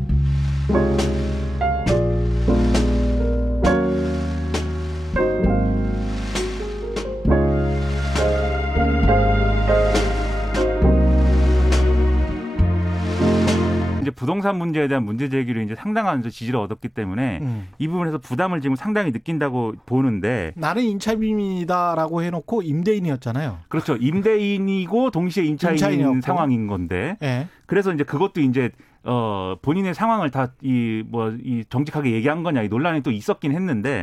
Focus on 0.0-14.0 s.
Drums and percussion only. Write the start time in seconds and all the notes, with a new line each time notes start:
0.09 brush sweep
0.98 snare, hi-hat pedal
1.87 brush sweep, snare
2.74 snare, hi-hat pedal
3.64 brush sweep, snare
4.54 snare, hi-hat pedal
5.44 brush sweep
6.35 snare, hi-hat pedal
6.96 snare
7.27 brush sweep
8.15 snare, hi-hat pedal
9.05 brush sweep
9.94 snare, hi-hat pedal
10.54 snare
10.83 brush sweep
11.72 snare, hi-hat pedal
12.60 brush sweep
13.47 snare, hi-hat pedal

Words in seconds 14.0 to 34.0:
이제 부동산 문제에 대한 문제 제기로 이제 상당한 지지를 얻었기 때문에 음. 이 부분에서 부담을 지금 상당히 느낀다고 보는데 나는 임차인이다라고 해놓고 임대인이었잖아요. 그렇죠. 임대인이고 동시에 임차인 임차인이었고. 상황인 건데 네. 그래서 이제 그것도 이제 어 본인의 상황을 다 이 뭐이 뭐 정직하게 얘기한 거냐 이 논란이 또 있었긴 했는데